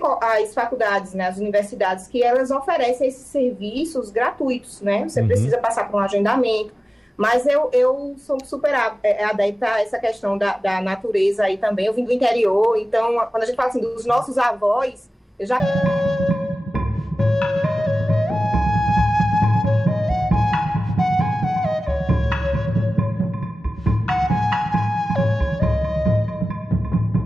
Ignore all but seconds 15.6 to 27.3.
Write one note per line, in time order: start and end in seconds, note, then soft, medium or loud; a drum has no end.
15.61 16.51 C#5 medium
15.61 taiko mid medium
15.61 taiko high soft
15.75 taiko mid medium
15.75 taiko high medium
15.83 taiko mid medium
15.83 taiko high medium
15.83 high woodblock medium
16.06 taiko mid medium
16.06 taiko high medium
16.20 taiko mid medium
16.20 taiko high medium
16.29 taiko mid loud
16.29 taiko high medium
16.29 high woodblock soft
16.53 taiko high soft
16.66 taiko high medium
16.75 taiko medium
16.75 taiko low-mid loud
16.75 taiko high medium
16.75 high woodblock medium
16.97 taiko high medium
17.11 taiko high medium
17.18 17.66 C#5 medium
17.18 taiko low-mid loud
17.18 taiko high medium
17.18 high woodblock soft
17.41 taiko rim medium
17.41 taiko high medium
17.55 taiko high medium
17.63 17.88 D#5 medium
17.63 taiko low-mid medium
17.63 taiko high medium
17.63 high woodblock soft
17.77 taiko low-mid medium
17.86 18.10 C#5 medium
17.86 taiko low-mid medium
17.86 taiko high medium
18.00 taiko low-mid medium
18.00 taiko high medium
18.08 18.33 D#5 medium
18.08 taiko low-mid medium
18.08 taiko high medium
18.08 high woodblock soft
18.30 19.65 G#5 medium
18.30 taiko low-mid loud
18.30 taiko high soft
18.45 taiko high soft
18.53 taiko medium
18.53 taiko low-mid medium
18.53 taiko mid medium
18.53 taiko high medium
18.53 high woodblock soft
18.66 taiko low-mid medium
18.66 taiko mid medium
18.75 taiko low-mid medium
18.75 taiko mid medium
18.75 taiko high soft
18.88 taiko low-mid medium
18.88 taiko mid medium
18.88 taiko high soft
18.97 taiko medium
18.97 taiko low-mid medium
18.97 taiko mid medium
18.97 taiko high medium
18.97 high woodblock soft
19.19 taiko low-mid medium
19.19 taiko mid medium
19.19 taiko high soft
19.33 taiko low-mid medium
19.33 taiko mid medium
19.33 taiko high soft
19.42 taiko low-mid loud
19.42 taiko mid medium
19.42 taiko high medium
19.42 high woodblock soft
19.56 taiko low-mid medium
19.56 taiko mid medium
19.64 19.90 C#5 medium
19.64 taiko low-mid medium
19.64 taiko mid medium
19.64 taiko high medium
19.64 high woodblock soft
19.77 taiko high soft
19.86 20.11 D#5 medium
19.86 taiko low-mid medium
19.86 taiko mid loud
19.86 taiko high medium
19.86 high woodblock soft
20.08 20.31 F#5 medium
20.08 taiko medium
20.08 taiko high soft
20.22 taiko high soft
20.31 20.73 G#5 medium
20.31 taiko medium
20.31 taiko low-mid medium
20.31 taiko mid medium
20.31 taiko high medium
20.31 high woodblock soft
20.53 taiko rim medium
20.53 taiko high soft
20.53 high woodblock soft
20.66 taiko high medium
20.75 taiko low-mid medium
20.75 taiko mid medium
20.75 taiko high medium
20.75 high woodblock soft
20.89 taiko low-mid medium
20.89 taiko mid medium
20.98 21.23 F#5 medium
20.98 taiko low-mid medium
20.98 taiko mid medium
20.98 high woodblock soft
21.11 taiko high soft
21.19 21.45 G#5 medium
21.19 taiko low-mid medium
21.19 taiko mid medium
21.19 taiko high medium
21.19 high woodblock soft
21.42 21.66 F#5 medium
21.42 taiko low-mid medium
21.42 taiko mid medium
21.56 taiko high soft
21.56 high woodblock soft
21.64 21.81 D#5 medium
21.64 taiko high medium
21.64 high woodblock soft
21.82 21.89 D#5 soft
21.86 23.20 C#5 medium
21.86 taiko medium
21.86 high woodblock soft
22.00 taiko high soft
22.09 taiko medium
22.09 taiko low-mid medium
22.09 taiko mid medium
22.09 taiko high medium
22.09 high woodblock soft
22.31 taiko rim medium
22.31 taiko high soft
22.31 high woodblock soft
22.45 taiko high soft
22.53 taiko low-mid medium
22.53 taiko mid medium
22.53 taiko high medium
22.53 high woodblock soft
22.67 taiko low-mid medium
22.67 taiko mid medium
22.76 taiko low-mid medium
22.76 taiko mid medium
22.89 taiko high soft
22.98 taiko low-mid medium
22.98 taiko mid medium
22.98 taiko high medium
22.98 high woodblock soft
23.20 taiko low-mid medium
23.20 taiko mid medium
23.34 taiko high soft
23.34 high woodblock soft
23.43 taiko high medium
23.43 high woodblock soft
23.64 taiko medium
23.64 high woodblock soft
23.78 taiko high soft
23.86 taiko medium
23.86 taiko low-mid loud
23.86 taiko mid medium
23.86 taiko high medium
23.86 high woodblock soft
24.08 24.29 F#5 medium
24.08 taiko rim medium
24.08 taiko high soft
24.08 high woodblock soft
24.22 taiko high soft
24.29 24.70 G#5 medium
24.29 taiko low-mid loud
24.29 taiko mid medium
24.29 taiko high medium
24.29 high woodblock soft
24.51 taiko rim medium
24.51 high woodblock soft
24.66 taiko high soft
24.71 25.17 G#5 medium
24.71 taiko low-mid medium
24.71 taiko mid medium
24.71 taiko high medium
24.71 high woodblock soft
25.10 taiko low-mid medium
25.10 taiko mid medium
25.10 taiko high soft
25.10 high woodblock soft
25.16 25.62 C#5 medium
25.16 taiko low-mid medium
25.16 taiko mid medium
25.16 taiko high medium
25.16 high woodblock soft
25.40 taiko medium
25.40 high woodblock soft
25.53 taiko high medium
25.60 26.49 D#5 medium
25.60 taiko medium
25.60 taiko low-mid medium
25.60 taiko mid medium
25.60 taiko high medium
25.60 high woodblock soft
25.83 taiko high soft
25.83 high woodblock soft
25.97 taiko high medium
26.05 taiko low-mid loud
26.05 taiko mid medium
26.05 taiko high medium
26.05 high woodblock soft
26.28 high woodblock soft
26.40 taiko low-mid medium
26.40 taiko mid medium
26.40 taiko high soft
26.49 taiko high medium
26.49 high woodblock soft
26.71 taiko medium
26.71 taiko low-mid medium
26.71 taiko mid medium
26.84 taiko high soft
26.84 high woodblock soft
26.92 taiko low-mid medium
26.92 taiko mid medium
26.92 taiko high medium
26.92 high woodblock soft
27.14 taiko medium
27.14 taiko low-mid medium
27.14 taiko mid medium
27.14 high woodblock soft